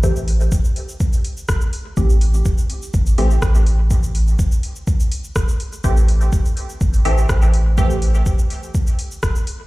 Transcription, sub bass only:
\new Staff \with { instrumentName = "Sub bass" } { \clef bass \time 4/4 \key a \minor \tempo 4 = 124 a,,4 r2 e,,8 r8 | a,,4 r4 g,,8 a,,8 a,,4~ | a,,4 r2 e,,8 r8 | a,,4 r4 g,,8 a,,8 a,,4~ |
a,,4 r2 e,,8 r8 | }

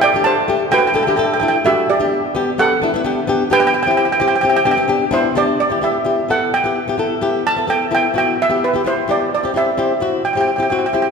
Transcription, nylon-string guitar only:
\new Staff \with { instrumentName = "Nylon-string guitar" } { \time 4/4 \key e \minor \tempo 4 = 129 r16 <a d' g'>8 r16 <a d' g'>16 r16 <a d' fis'>16 r16 <a d' a'>16 <a d' g'>16 <a d' a'>16 r16 <a d' e'>16 r16 <a d' fis'>8 | r16 <b d' g'>8 r16 <b d' g'>16 r16 <b d' g'>16 r16 <b d' e'>16 <b d' e'>16 <b d' g'>16 r16 <b d' g'>16 r16 <b d' g'>8 | r16 <c' e' g'>8 r16 <c' e' g'>16 r16 <c' e' g'>16 r16 <b d' g'>16 <b d' g'>16 <b d' g'>16 r16 <b d' e'>16 r16 <b d' g'>8 | r16 <b e' g'>16 <b e' g'>16 r16 <b e' g'>16 r16 <b e' a'>8 r16 <b e' g'>16 r16 <b e' g'>16 <b e' a'>16 r16 <b e' g'>8 |
r16 <b e' a'>16 <b e' a'>16 r16 <b e' a'>16 r16 <b e' fis'>8 r16 <b e' g'>16 r16 <b e' g'>16 <b e' g'>16 r16 <b e' g'>8 | r16 <c' e' g'>16 <c' e' g'>16 r16 <c' e' g'>16 r16 <c' e' fis'>8 r16 <c' e' g'>16 r16 <c' e' g'>16 <c' e' fis'>16 r16 <c' e' g'>8 | }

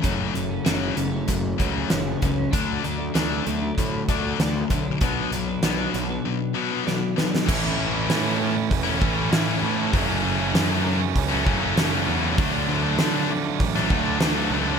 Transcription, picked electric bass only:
\new Staff \with { instrumentName = "Picked electric bass" } { \clef bass \time 4/4 \key a \major \tempo 4 = 98 fis,,8 fis,,8 fis,,8 fis,,8 fis,,8 cis,8 fis,,8 cis,8 | d,8 d,8 d,8 d,8 a,8 d,8 d,8 b,,8 | b,,8 b,,8 b,,8 b,,8 r2 | a,,4 a,4 e,,8 a,,8 a,,8 a,8 |
fis,,4 fis,4 cis,8 fis,,8 fis,,8 e,8 | d,4 d4 a,,8 d,8 d,8 cis,8 | }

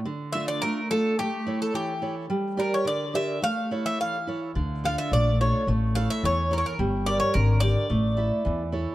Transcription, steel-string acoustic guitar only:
\new Staff \with { instrumentName = "Steel-string acoustic guitar" } { \time 2/4 \key d \minor \tempo 4 = 107 d8 <a d' f'>8 a8 <a d' f'>8 | a8 <e' a' cis''>8 e8 <e' a' cis''>8 | g8 <g' bes' d''>8 d8 <g' bes' d''>8 | a8 <e' a' cis''>8 e8 <e' a' cis''>8 |
d8 <d' f' a'>8 a8 <d' f' a'>8 | a8 <e' a' cis''>8 e8 <e' a' cis''>8 | g8 <g' bes' d''>8 d8 <g' bes' d''>8 | a8 <e' a' e''>8 e8 <e' a' cis''>8 | }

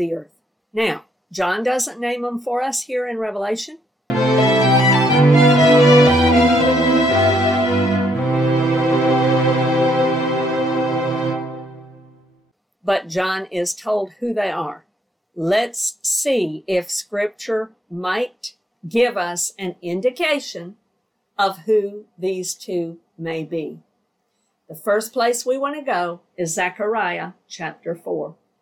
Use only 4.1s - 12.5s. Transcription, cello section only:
\new Staff \with { instrumentName = "Cello section" } { \clef bass \time 4/4 \key c \major \tempo 4 = 111 c4 c4 d4 d4 | e,4 e,4 g,4 g,4 | c1~ | c1 | }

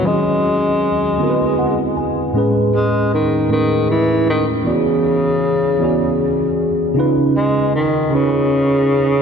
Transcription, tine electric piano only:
\new Staff \with { instrumentName = "Tine electric piano" } { \time 6/8 \key e \major \tempo 4. = 52 << { r2 fis''8 gis''8 | r2. | r2. | r2. | } \\ { <dis fis cis' f' fis' dis''>4 r8 <d b c' e' fis' ais' b'>4 r8 | <a, gis cis' gis' b'>4 r8 <a, a cis' gis' b'>4 r8 | <e b fis' gis' d''>4 r8 <e b fis' gis' d''>4 r8 | <cis cis' dis' eis' b'>4 r8 <cis cis' dis' eis' b'>4 r8 | } >> }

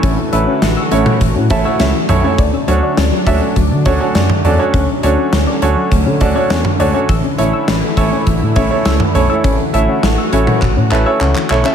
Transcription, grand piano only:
\new Staff \with { instrumentName = "Grand piano" } { \time 4/4 \key a \major \tempo 4 = 102 << { r2 r8 a''16 fis''16 e''4 | r1 | r1 | r1 |
r1 | } \\ { <a cis' e' a' cis''>16 r16 <a cis' e' a' b'>8 r8 <a cis' e' a' cis''>8 r8 <a cis' e' a' e''>16 <a cis' e' a' cis''>8 r16 <a cis' e' a' cis''>16 <a cis' e' a' cis''>16 | r8 <cis' d' fis' a' cis''>8 r8 <cis' d' fis' a' e''>8 r8 <cis' d' fis' a' cis''>16 <cis' d' fis' a' cis''>8 r16 <cis' d' fis' a' d''>16 <cis' d' fis' a' cis''>16~ | <cis' d' fis' a' cis''>16 r16 <cis' d' fis' a' cis''>8 r8 <cis' d' fis' a' cis''>8 r8 <cis' d' fis' a' d''>16 <cis' d' fis' a' cis''>8 r16 <cis' d' fis' a' cis''>16 <cis' d' fis' a' cis''>16 | r8 <a cis' e' a' cis''>8 r8 <a cis' e' a' cis''>8 r8 <a cis' e' a' cis''>16 <a cis' e' a' cis''>8 r16 <a cis' e' a' cis''>16 <a cis' e' a' cis''>16~ |
<a cis' e' a' cis''>16 r16 <a cis' e' a' e''>8 r8 <a cis' e' a' cis''>8 r8 <a cis' e' a' b'>16 <a cis' e' a' cis''>8 r16 <a cis' e' a' cis''>16 <a cis' e' a' e''>16 | } >> }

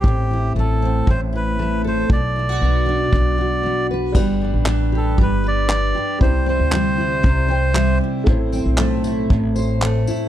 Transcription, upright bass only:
\new Staff \with { instrumentName = "Upright bass" } { \clef bass \time 4/4 \key g \major \tempo 4 = 117 a,,4 a,,4 a,,2 | b,,4 b,,4 b,,2 | g,,8. a,,4~ a,,16 g,,4. r8 | c,8. d,4~ d,16 c,4. r8 |
a,,8. b,,4~ b,,16 a,,4. r8 | }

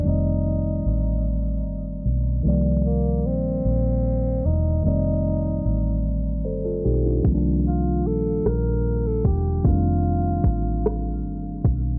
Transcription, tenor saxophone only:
\new Staff \with { instrumentName = "Tenor saxophone" } { \time 6/8 \key f \mixolydian \tempo 4. = 50 ees'4. r4. | r8 bes8 c'4. ees'8 | ees'4. r4. | r8 f'8 a'8 bes'8. a'16 g'8 |
f'2 r4 | }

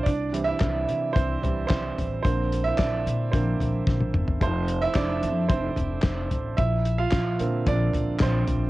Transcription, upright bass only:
\new Staff \with { instrumentName = "Upright bass" } { \clef bass \time 4/4 \key bes \lydian \tempo 4 = 110 c,4 c,8 c8 c,8 c,8 c,8 a,,8 | bes,,4 r8 bes,8 bes,,8 bes,,8 bes,,8 g,,8 | f,,4 f,,8 f,8 f,,8 f,,8 f,,8 a,,8 | bes,,4 bes,,8 bes,8 bes,,8 bes,,8 bes,,8 bes,,8 | }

